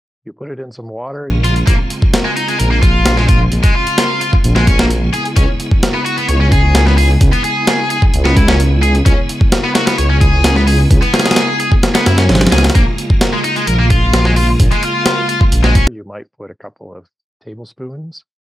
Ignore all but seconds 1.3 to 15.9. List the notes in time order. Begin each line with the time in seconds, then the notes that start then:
Already playing: A#1 C#3 G#3 A#3 F4
1.44 F4, closed hi-hat
1.56 closed hi-hat
1.67 A#1 A#3 C4, kick, closed hi-hat
1.90 closed hi-hat
2.02 kick
2.14 snare, closed hi-hat
2.25 G#3
2.37 D#4, closed hi-hat
2.48 G#3, closed hi-hat
2.59 A#1 A#4, closed hi-hat
2.71 A#3
2.82 F4, kick, closed hi-hat
3.06 snare, closed hi-hat
3.17 G#3, snare
3.29 F4, kick, closed hi-hat
3.52 A#1, closed hi-hat
3.63 G#3, kick, closed hi-hat
3.75 F4
3.87 closed hi-hat
3.98 snare, closed hi-hat
4.21 F4, closed hi-hat
4.33 kick
4.44 A#1, closed hi-hat
4.56 G#3, snare
4.67 C#4, kick, closed hi-hat
4.79 A#3, snare
4.91 closed hi-hat
5.13 B3 E4 G#4, closed hi-hat
5.25 closed hi-hat
5.36 C#2 C#4, kick, closed hi-hat
5.60 closed hi-hat
5.71 kick
5.83 snare, closed hi-hat
5.94 B3
6.05 F#4, closed hi-hat
6.17 B3, closed hi-hat
6.29 C#2 C#5, closed hi-hat
6.41 C#4
6.52 G#4, kick, closed hi-hat
6.75 snare, closed hi-hat
6.87 B3, snare
6.98 G#4, open hi-hat
7.21 C#2, kick, closed hi-hat
7.33 B3, closed hi-hat
7.44 G#4, closed hi-hat
7.67 snare, closed hi-hat
7.90 G#4, closed hi-hat
8.02 kick
8.14 C#2, closed hi-hat
8.25 B3, snare
8.36 E4, kick, closed hi-hat
8.48 C#4, snare
8.60 closed hi-hat
8.83 G#4, closed hi-hat
8.95 closed hi-hat
9.06 C#2 C#4, kick, closed hi-hat
9.29 closed hi-hat
9.41 kick
9.52 snare, closed hi-hat
9.64 B3
9.75 F#4, snare, closed hi-hat
9.87 B3, snare, closed hi-hat
9.98 C#2 C#5, closed hi-hat
10.10 C#4
10.21 G#4, kick, closed hi-hat
10.44 snare, closed hi-hat
10.56 B3, snare
10.68 G#4, open hi-hat
10.91 C#2, kick, closed hi-hat
11.02 B3, closed hi-hat
11.14 G#4, snare, closed hi-hat
11.19 snare, closed hi-hat
11.26 snare, closed hi-hat
11.31 snare, closed hi-hat
11.36 snare, closed hi-hat
11.60 G#4, closed hi-hat
11.72 kick
11.83 snare, closed hi-hat
11.95 B3, snare, closed hi-hat
12.06 F#2 E4, snare, closed hi-hat
12.18 C#4, snare, closed hi-hat
12.29 G#1, snare, closed hi-hat
12.35 snare, closed hi-hat
12.41 snare, closed hi-hat
12.47 snare, closed hi-hat
12.52 C#2 G#4, snare, closed hi-hat
12.58 snare, closed hi-hat
12.64 snare, closed hi-hat
12.70 snare, closed hi-hat
12.75 A#1 C#3 G#3 A#3 F4, kick, closed hi-hat
12.98 closed hi-hat
13.10 kick
13.21 snare, closed hi-hat
13.33 G#3
13.44 D#4, closed hi-hat
13.56 G#3, closed hi-hat
13.67 A#1 A#4, closed hi-hat
13.79 A#3
13.90 F4, kick, closed hi-hat
14.13 snare, closed hi-hat
14.25 G#3, snare
14.36 F4, open hi-hat
14.60 A#1, kick, closed hi-hat
14.72 G#3, closed hi-hat
14.83 F4, closed hi-hat
15.06 snare, closed hi-hat
15.29 F4, closed hi-hat
15.41 kick
15.52 A#1, closed hi-hat
15.64 G#3, snare
15.75 C#4, kick, closed hi-hat